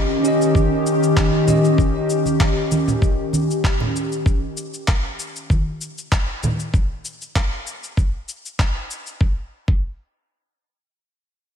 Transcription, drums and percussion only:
0.25 cabasa medium
0.42 cabasa soft
0.55 kick loud
0.55 high conga medium
0.55 cabasa soft
0.87 cabasa medium
1.03 cabasa soft
1.17 kick loud
1.17 clap medium
1.17 cabasa soft
1.48 high conga medium
1.48 low conga medium
1.48 cabasa medium
1.65 cabasa soft
1.78 kick loud
1.78 cabasa soft
2.10 cabasa medium
2.26 high conga medium
2.26 cabasa soft
2.40 kick loud
2.40 clap loud
2.40 cabasa soft
2.72 high conga medium
2.72 cabasa medium
2.88 low conga medium
2.88 cabasa soft
3.02 kick loud
3.02 cabasa soft
3.33 high conga medium
3.33 cabasa medium
3.51 cabasa soft
3.64 kick loud
3.64 clap medium
3.64 cabasa soft
3.80 low conga medium
3.96 cabasa medium
4.12 cabasa soft
4.26 kick loud
4.26 cabasa soft
4.57 cabasa medium
4.74 cabasa soft
4.88 kick loud
4.88 clap medium
4.88 cabasa soft
5.20 cabasa medium
5.36 cabasa soft
5.50 kick medium
5.50 high conga medium
5.50 cabasa soft
5.81 cabasa medium
5.98 cabasa soft
6.12 kick loud
6.12 clap medium
6.12 cabasa soft
6.43 high conga medium
6.43 low conga medium
6.43 cabasa medium
6.60 cabasa soft
6.74 kick loud
6.74 cabasa soft
7.05 cabasa medium
7.22 cabasa soft
7.35 kick loud
7.35 clap medium
7.35 cabasa soft
7.67 cabasa medium
7.84 cabasa soft
7.97 kick loud
7.97 cabasa soft
8.29 cabasa medium
8.45 cabasa soft
8.59 kick loud
8.59 clap medium
8.59 cabasa soft
8.91 cabasa medium
9.07 cabasa soft
9.21 kick loud
9.68 kick loud

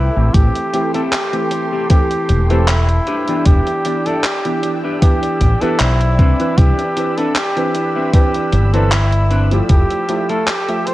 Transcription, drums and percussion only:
0.34 kick loud
0.34 closed hi-hat loud
0.55 closed hi-hat soft
0.74 closed hi-hat medium
0.94 closed hi-hat soft
1.12 clap loud
1.12 closed hi-hat loud
1.33 closed hi-hat soft
1.51 closed hi-hat medium
1.90 kick loud
1.90 closed hi-hat loud
2.11 closed hi-hat soft
2.29 closed hi-hat medium
2.50 closed hi-hat soft
2.68 clap loud
2.68 closed hi-hat loud
2.89 closed hi-hat soft
3.07 closed hi-hat soft
3.28 closed hi-hat soft
3.46 kick loud
3.46 closed hi-hat loud
3.67 closed hi-hat soft
3.85 closed hi-hat medium
4.06 closed hi-hat soft
4.24 clap loud
4.24 closed hi-hat medium
4.45 closed hi-hat soft
4.63 closed hi-hat medium
5.02 kick loud
5.02 closed hi-hat loud
5.23 closed hi-hat soft
5.41 kick medium
5.41 closed hi-hat medium
5.61 closed hi-hat soft
5.79 clap loud
5.79 closed hi-hat loud
6.01 closed hi-hat soft
6.19 kick loud
6.19 closed hi-hat soft
6.40 closed hi-hat soft
6.58 kick loud
6.58 closed hi-hat loud
6.79 closed hi-hat soft
6.97 closed hi-hat medium
7.18 closed hi-hat soft
7.36 clap loud
7.36 closed hi-hat medium
7.57 closed hi-hat soft
7.75 closed hi-hat medium
8.14 kick loud
8.14 closed hi-hat loud
8.34 closed hi-hat soft
8.53 closed hi-hat medium
8.74 closed hi-hat soft
8.92 clap loud
8.92 closed hi-hat medium
9.12 closed hi-hat soft
9.31 closed hi-hat soft
9.51 closed hi-hat soft
9.69 kick loud
9.69 closed hi-hat medium
9.90 closed hi-hat soft
10.09 closed hi-hat medium
10.29 closed hi-hat soft
10.47 clap loud
10.47 closed hi-hat medium
10.69 closed hi-hat soft
10.87 closed hi-hat medium

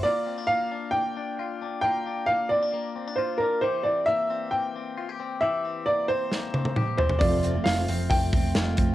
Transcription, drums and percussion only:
6.32 snare medium
6.54 high tom medium
6.65 high tom medium
6.76 mid tom medium
6.98 floor tom loud
7.10 floor tom loud
7.21 kick loud
7.21 open hi-hat loud
7.43 hi-hat pedal medium
7.43 open hi-hat medium
7.66 snare loud
7.66 hi-hat pedal medium
7.66 open hi-hat medium
7.88 hi-hat pedal medium
7.88 open hi-hat medium
8.10 kick loud
8.10 hi-hat pedal medium
8.10 open hi-hat loud
8.33 kick loud
8.33 hi-hat pedal medium
8.33 open hi-hat medium
8.55 snare loud
8.55 hi-hat pedal medium
8.55 open hi-hat loud
8.77 kick loud
8.77 hi-hat pedal medium
8.77 open hi-hat medium

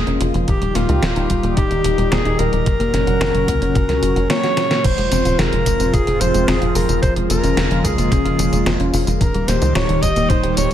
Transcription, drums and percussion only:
0.07 closed hi-hat soft
0.21 closed hi-hat medium
0.34 closed hi-hat soft
0.48 kick loud
0.48 closed hi-hat medium
0.62 closed hi-hat soft
0.75 snare soft
0.75 closed hi-hat medium
0.89 closed hi-hat soft
1.03 snare loud
1.03 closed hi-hat medium
1.16 closed hi-hat soft
1.30 kick medium
1.30 closed hi-hat medium
1.43 closed hi-hat soft
1.57 kick loud
1.57 closed hi-hat medium
1.71 closed hi-hat soft
1.84 closed hi-hat medium
1.98 closed hi-hat soft
2.12 snare loud
2.12 closed hi-hat medium
2.25 closed hi-hat soft
2.39 closed hi-hat medium
2.53 closed hi-hat soft
2.66 kick loud
2.66 closed hi-hat medium
2.80 closed hi-hat soft
2.94 snare soft
2.94 closed hi-hat medium
3.07 closed hi-hat soft
3.21 snare loud
3.21 closed hi-hat medium
3.35 closed hi-hat soft
3.48 kick medium
3.48 closed hi-hat medium
3.62 closed hi-hat soft
3.75 kick loud
3.75 closed hi-hat medium
3.89 snare soft
3.89 closed hi-hat soft
4.03 closed hi-hat medium
4.16 closed hi-hat soft
4.30 snare loud
4.30 closed hi-hat medium
4.44 snare medium
4.44 closed hi-hat soft
4.57 snare medium
4.57 closed hi-hat medium
4.71 snare medium
4.71 closed hi-hat soft
4.84 kick loud
4.84 closed hi-hat medium
4.84 tambourine soft
4.84 crash loud
4.98 closed hi-hat soft
5.12 snare soft
5.12 closed hi-hat medium
5.12 tambourine medium
5.25 closed hi-hat soft
5.25 tambourine soft
5.39 snare loud
5.39 closed hi-hat medium
5.39 tambourine soft
5.53 closed hi-hat soft
5.66 kick medium
5.66 closed hi-hat loud
5.66 tambourine medium
5.80 closed hi-hat soft
5.80 tambourine soft
5.94 kick loud
5.94 closed hi-hat medium
5.94 tambourine soft
6.07 closed hi-hat soft
6.21 closed hi-hat loud
6.21 tambourine medium
6.34 closed hi-hat soft
6.34 tambourine soft
6.48 snare loud
6.48 closed hi-hat medium
6.48 tambourine soft
6.62 closed hi-hat soft
6.75 open hi-hat medium
6.75 tambourine medium
6.89 closed hi-hat soft
6.89 tambourine soft
7.03 kick loud
7.03 closed hi-hat medium
7.03 tambourine soft
7.16 closed hi-hat soft
7.30 closed hi-hat loud
7.30 tambourine medium
7.44 closed hi-hat soft
7.44 tambourine soft
7.57 snare loud
7.57 closed hi-hat medium
7.57 tambourine soft
7.71 closed hi-hat soft
7.84 kick medium
7.84 closed hi-hat loud
7.84 tambourine medium
7.98 closed hi-hat soft
7.98 tambourine soft
8.12 kick loud
8.12 closed hi-hat medium
8.12 tambourine soft
8.26 closed hi-hat soft
8.39 closed hi-hat loud
8.39 tambourine medium
8.53 closed hi-hat soft
8.53 tambourine soft
8.66 snare loud
8.66 closed hi-hat medium
8.66 tambourine soft
8.80 closed hi-hat soft
8.94 open hi-hat medium
8.94 tambourine medium
9.07 closed hi-hat soft
9.07 tambourine soft
9.21 kick loud
9.21 closed hi-hat medium
9.21 tambourine soft
9.34 closed hi-hat soft
9.48 snare soft
9.48 closed hi-hat medium
9.48 tambourine medium
9.62 closed hi-hat soft
9.62 tambourine soft
9.75 snare loud
9.75 closed hi-hat medium
9.75 tambourine soft
9.89 closed hi-hat soft
10.03 kick medium
10.03 closed hi-hat loud
10.03 tambourine medium
10.16 closed hi-hat soft
10.16 tambourine soft
10.30 kick loud
10.30 closed hi-hat medium
10.30 tambourine soft
10.44 closed hi-hat soft
10.57 closed hi-hat medium
10.57 tambourine medium
10.71 closed hi-hat soft
10.71 tambourine soft

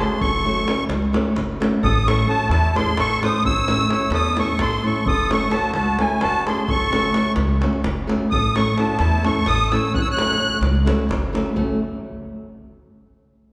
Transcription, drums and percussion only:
0.21 davul low medium
0.57 davul high soft
0.68 davul high medium
0.90 davul high medium
1.02 davul high soft
1.14 davul high medium
1.25 davul high soft
1.36 davul high medium
1.62 davul high medium
1.84 davul low loud
2.08 davul high medium
2.19 davul high soft
2.51 davul high medium
2.64 davul high soft
2.76 davul high medium
2.88 davul high soft
2.97 davul high medium
3.23 davul high medium
3.45 davul low medium
3.57 davul high soft
3.68 davul high medium
3.80 davul high soft
3.90 davul high medium
4.02 davul high soft
4.12 davul high medium
4.24 davul high soft
4.37 davul high medium
4.59 davul high medium
4.59 davul low medium
4.72 davul high soft
4.96 davul high soft
5.06 davul low loud
5.31 davul high medium
5.42 davul high soft
5.51 davul high medium
5.74 davul high medium
5.99 davul high medium
6.10 davul high soft
6.21 davul high medium
6.47 davul high medium
6.68 davul low medium
6.93 davul high medium
7.04 davul high soft
7.14 davul high medium
7.36 davul high medium
7.49 davul high soft
7.62 davul high medium
7.73 davul high soft
7.84 davul high medium
8.10 davul high medium
8.32 davul low medium
8.56 davul high medium
8.78 davul high medium
8.99 davul high medium
9.12 davul high soft
9.25 davul high medium
9.36 davul high soft
9.46 davul high medium
9.72 davul high medium
9.95 davul low loud
10.07 davul high soft
10.18 davul high medium
10.30 davul high soft
10.52 davul high soft
10.63 davul high medium
10.75 davul high soft
10.87 davul high medium
10.99 davul high soft
11.11 davul high medium
11.11 davul low medium
11.35 davul high medium
11.46 davul high soft
11.57 davul low medium

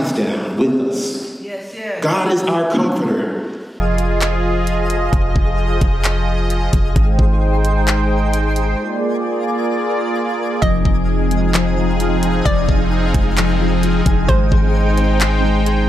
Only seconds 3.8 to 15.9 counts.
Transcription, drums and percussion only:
3.98 closed hi-hat medium
4.21 clap loud
4.21 closed hi-hat medium
4.67 closed hi-hat medium
4.90 closed hi-hat medium
5.13 kick loud
5.13 closed hi-hat medium
5.36 kick medium
5.81 kick loud
5.81 closed hi-hat medium
6.04 clap loud
6.04 closed hi-hat medium
6.50 closed hi-hat medium
6.73 kick medium
6.73 closed hi-hat medium
6.96 kick loud
6.96 closed hi-hat medium
7.19 kick medium
7.65 closed hi-hat medium
7.88 clap loud
7.88 closed hi-hat medium
8.33 closed hi-hat medium
8.56 closed hi-hat medium
10.62 kick loud
10.62 closed hi-hat medium
10.85 kick medium
11.31 closed hi-hat medium
11.54 clap loud
11.54 closed hi-hat medium
12.00 closed hi-hat medium
12.23 closed hi-hat medium
12.46 kick loud
12.46 closed hi-hat medium
12.69 kick medium
13.14 kick loud
13.14 closed hi-hat medium
13.37 clap loud
13.37 closed hi-hat medium
13.83 closed hi-hat medium
14.06 kick loud
14.06 closed hi-hat medium
14.29 kick loud
14.29 closed hi-hat medium
14.52 kick loud
14.98 closed hi-hat medium
15.21 clap loud
15.21 closed hi-hat medium
15.66 closed hi-hat medium

